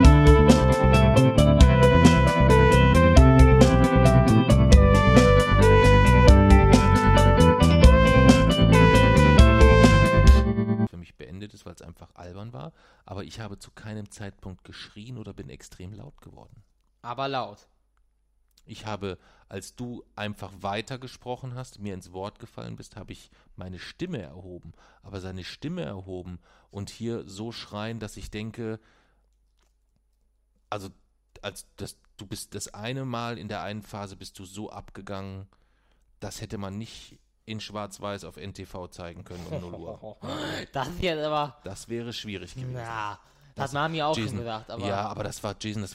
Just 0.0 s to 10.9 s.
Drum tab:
CC |-------|-------|-------|-------|
HH |xxxxxxx|xxxxxxx|xxxxxxx|xxxxxxx|
SD |--oo---|--oo---|--o----|-oo--o-|
BD |oo-----|o------|oo-----|o------|

CC |-------|-------|----x--|
HH |xxxxxxx|xxxxxxx|xxxx---|
SD |--oo--o|--o----|--o----|
BD |oo-----|o------|oo--o--|